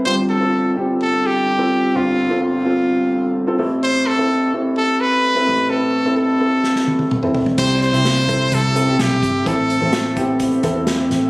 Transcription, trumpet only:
X:1
M:4/4
L:1/8
Q:1/4=128
K:Am
V:1 name="Trumpet"
c A2 z A G3 | F2 F4 z2 | c A2 z A B3 | A2 A4 z2 |
c c3 A2 G2 | A4 z4 |]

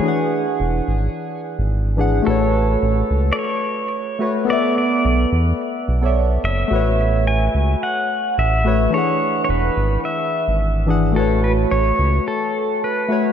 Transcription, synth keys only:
X:1
M:4/4
L:1/16
Q:"Swing 16ths" 1/4=108
K:A
V:1 name="Synth keys"
[E,DGf]12- [E,DGf]2 [E,DGf]2 | [A,FBc]12- [A,FBc]2 [A,FBc]2 | [B,ABde]8- [B,ABde]3 [B,Acde] z4 | [A,FBc]12- [A,FBc]2 [A,FBc]2 |
[E,DGf]12- [E,DGf]2 [E,DGf]2 | [A,FBc]12- [A,FBc]2 [A,FBc]2 |]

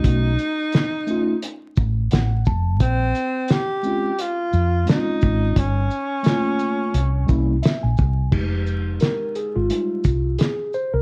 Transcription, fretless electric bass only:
X:1
M:4/4
L:1/16
Q:"Swing 16ths" 1/4=87
K:Fm
V:1 name="Fretless electric bass" clef=bass
=B,,,2 z8 =A,,,2 A,,,2 F,,,2 | B,,,2 z8 F,,2 z2 A,,,2 | G,,,2 z6 C,,2 C,,2 z B,,, C,,2 | F,,,4 z3 A,,, z2 C,,2 z3 C,, |]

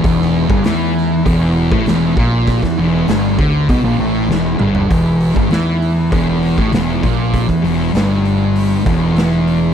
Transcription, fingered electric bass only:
X:1
M:4/4
L:1/16
Q:1/4=99
K:Em
V:1 name="Fingered electric bass" clef=bass
E,,,3 G,,, E,,4 E,,,3 A,,, E,,,2 ^A,,,2- | ^A,,, E,, E,,,2 G,,,2 D,,2 B,,, A,,, =A,,,2 E,,,2 G,,,2 | E,,,3 G,,, E,,4 E,,,3 A,,, E,,,2 ^A,,,2- | ^A,,, E,, E,,,2 G,,,6 E,,,6 |]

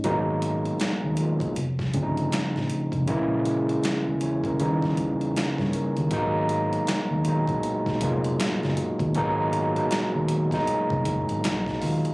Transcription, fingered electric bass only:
X:1
M:4/4
L:1/16
Q:"Swing 16ths" 1/4=79
K:G#dor
V:1 name="Fingered electric bass" clef=bass
G,,,4 z D,,2 z =F,,,2 =G,,,2 z =A,,, z F,,, | A,,,4 z =E,,2 z D,,2 E,,2 z =G,, z D,, | G,,,4 z D,,2 z3 E,,,2 z F,,, z D,, | G,,,4 z D,,2 z2 E,,, F,,, G,,, B,,,2 D,, z |]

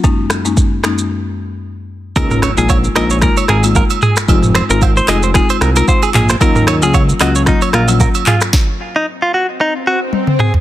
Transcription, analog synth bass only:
X:1
M:4/4
L:1/16
Q:"Swing 16ths" 1/4=113
K:Db
V:1 name="Analog synth bass" clef=bass
z16 | D,,3 B,,,3 B,,,3 z A,,,3 z3 | F,,,3 A,,,3 F,,,3 z C,,2 z2 B,,,2 | E,,3 D,,3 D,,3 z B,,,3 z3 |
z16 |]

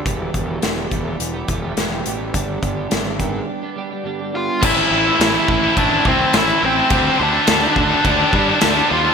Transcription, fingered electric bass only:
X:1
M:4/4
L:1/8
Q:1/4=105
K:Am
V:1 name="Fingered electric bass" clef=bass
E,,, E,,, E,,, E,,, E,,, E,,, E,,, A,,, | G,,, G,,, ^G,,,2 z4 | A,,, A,,, A,,, A,,, A,,, C,, A,,, A,,, | D,, D,, D,, D,, D,, G,, D,, ^D,, |]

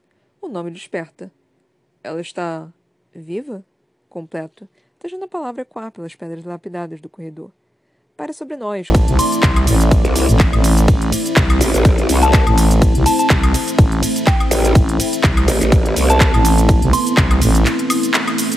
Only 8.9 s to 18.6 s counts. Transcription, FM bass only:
X:1
M:4/4
L:1/16
Q:"Swing 16ths" 1/4=124
K:Am
V:1 name="FM bass" clef=bass
A,,, C,, z2 C,,2 A,,,3 z2 A,,,2 A,,,3 | A,,,2 z2 C,,2 z6 z A,,,3- | A,,, C,, z2 C,,2 z2 A,,,2 z6 | A,,,2 z2 C,,2 z6 z A,,,3- |
A,,, C,, z2 C,,2 A,,,2 z8 |]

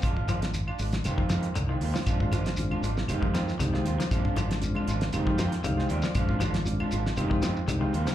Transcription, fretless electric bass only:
X:1
M:4/4
L:1/16
Q:"Swing 16ths" 1/4=118
K:Bbmix
V:1 name="Fretless electric bass" clef=bass
B,,, A,,,4- A,,, A,,,2 F,,, F,,3 C,,2 E,, z | B,,, A,,,4- A,,, A,,,2 F,,, F,,3 C,,2 E,, z | B,,, A,,,4- A,,, A,,,2 F,,, F,,3 C,,2 E,, z | B,,, A,,,4- A,,, A,,,2 F,,, F,,3 C,,2 E,, z |]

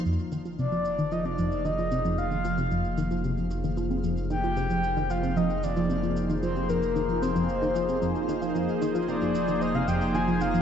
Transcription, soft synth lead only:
X:1
M:4/4
L:1/16
Q:1/4=113
K:Fdor
V:1 name="Soft synth lead"
z4 d4 e d3 e4 | f8 z8 | g6 f2 e2 d4 z2 | c2 B4 c6 z4 |
z4 d4 e f g2 a2 f2 |]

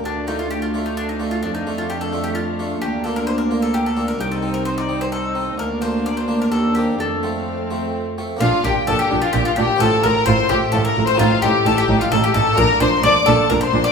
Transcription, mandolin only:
X:1
M:3/4
L:1/16
Q:1/4=130
K:Dphr
V:1 name="Mandolin"
D2 E F G F2 E D E2 F | D E2 F G A2 G F4 | [K:Bb] G2 A B c B2 A G A2 B | G A2 B c d2 c A4 |
B2 c2 d c2 B A2 G2 | A8 z4 | F2 G2 A G2 F G F G2 | A2 B2 c2 G2 A B2 c |
F2 G2 A G2 F A G A2 | B2 c2 d2 A2 B c2 d |]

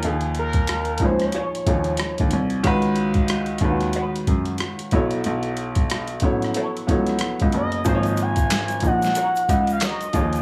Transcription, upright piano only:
X:1
M:4/4
L:1/8
Q:"Swing 16ths" 1/4=92
K:G#dor
V:1 name="Upright piano"
[E,A,DGc]2 z [E,A,DGc]2 [E,A,DGc]2 z | [D,G,CFB]2 z [D,G,CEFB]3 z [F,B,=E=Ac]- | [F,B,=E=Ac]2 z [F,B,EAc]2 [F,B,EAc]2 z | [E,A,DG^Bc]2 z [E,A,DGd]3 z [E,A,D=G^Gc] |]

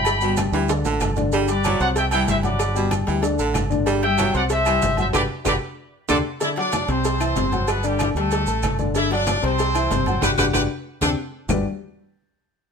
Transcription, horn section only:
X:1
M:4/4
L:1/8
Q:1/4=189
K:G
V:1 name="Horn section"
z8 | z8 | z8 | z8 |
z8 | [Ee] [Dd]2 [Cc]4- [Cc] | [B,B] [G,G] [G,G] [A,A]4 z | [Ee] [Dd]2 [Cc]4- [Cc] |
[FGB] [FGB] [FGB] z2 [DGA] z2 | z8 |]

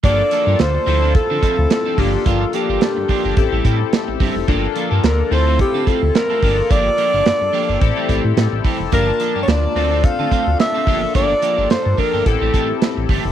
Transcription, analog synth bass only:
X:1
M:4/4
L:1/16
Q:"Swing 16ths" 1/4=108
K:Gdor
V:1 name="Analog synth bass" clef=bass
G,,,2 z G,, D,,2 D,,3 D, z D,, z2 G,,,2 | G,,,2 z G,,, G,, G,, z G,,, A,,, A,,, A,,2 z A,,, G,,, F,,, | G,,,2 z G,, D,,2 D,,3 D, z D,, z2 G,,,2 | G,,,2 z G,,, G,, G,, z G,,, A,,, z A,,, A,, A,, A,,, z F,,, |
G,,,2 z G,, D,,2 D,,3 D, z D,, z2 G,,,2 | G,,,2 z G,,, G,, G,, z G,,, A,,, A,,, A,,2 z A,,, G,,, F,,, |]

